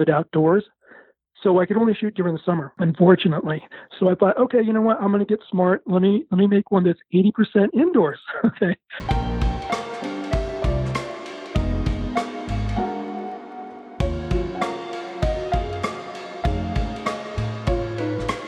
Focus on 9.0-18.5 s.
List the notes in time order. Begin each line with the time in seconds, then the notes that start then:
9.00 ride
9.09 A#1 A#4 G5, kick, ride
9.41 kick, ride
9.62 ride
9.70 A#4 F5, cross-stick, hi-hat pedal, ride
9.93 cross-stick
10.01 G3 C4 D4, ride
10.24 ride
10.31 G4 E5, kick, ride
10.62 C2 F4 D5, kick, ride
10.85 cross-stick
10.94 cross-stick, hi-hat pedal, ride
11.26 ride
11.45 ride
11.55 F1 G#3 B3 D#4 G#4 D#5, kick, ride
11.86 F#1, kick, ride
12.15 G#4 F5, cross-stick, hi-hat pedal, ride
12.48 G#1, ride
12.69 ride
12.76 G#3 D4 F#4 A#4 F#5
14.00 D#2 F4 C#5, kick, ride
14.30 F#3 C#4 F4, kick, ride
14.55 F#5
14.61 A#4 F5, cross-stick, hi-hat pedal, ride
14.93 ride
15.22 F#4 D#5, kick, ride
15.52 F#2 G#4 F5, kick, ride
15.73 ride
15.83 cross-stick, hi-hat pedal, ride
16.15 ride
16.44 F2 A3 C#4 D#4 G#4 F5, kick, ride
16.75 G#2, kick, ride
16.96 ride
17.05 G#4 D#5, cross-stick, hi-hat pedal, ride
17.37 A2, ride
17.67 F4 C#5, kick, ride
17.98 D#4 B4, ride
18.18 A1, cross-stick
18.28 cross-stick, hi-hat pedal, ride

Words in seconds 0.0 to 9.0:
it outdoors. So I could only shoot during the summer, unfortunately. So I thought, okay, you know what? I'm going to get smart. Let me let me make one that's 80% indoors, okay,